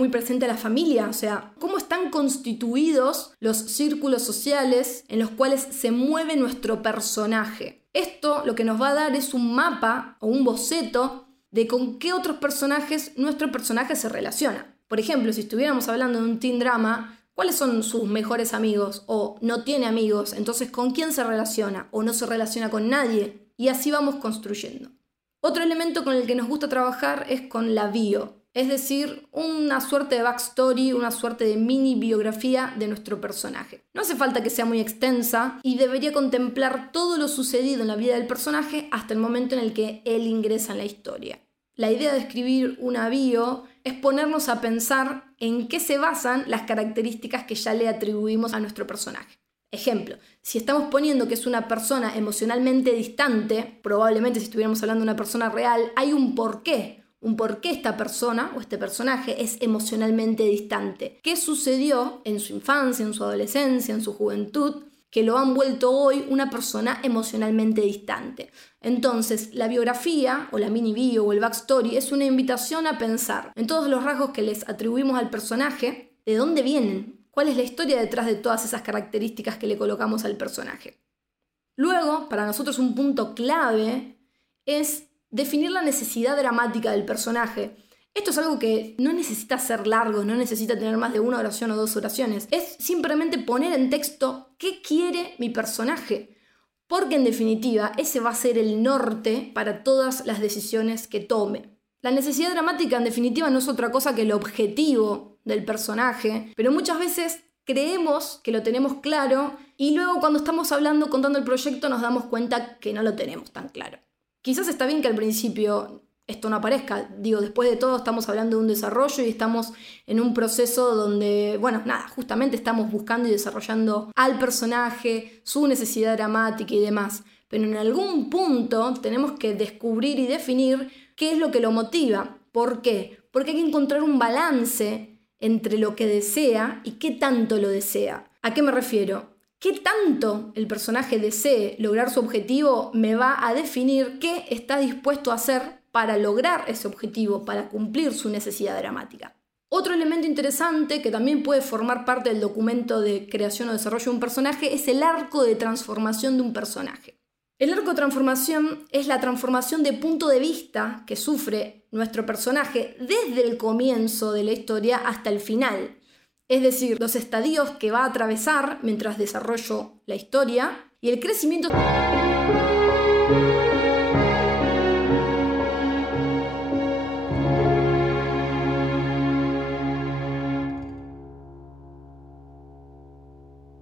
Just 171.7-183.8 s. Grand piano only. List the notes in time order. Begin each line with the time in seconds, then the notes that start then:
171.73 C#2
172.13 C#4
172.48 G#4
172.88 C#5
173.29 G#4
173.72 C#4
174.14 C#2
174.61 C#4
175.10 A#4
175.60 C#5
176.13 A#4
176.72 C#4
177.31 C#2
177.38 C#3
177.44 C#4
177.52 F4
177.58 G#4
177.65 F5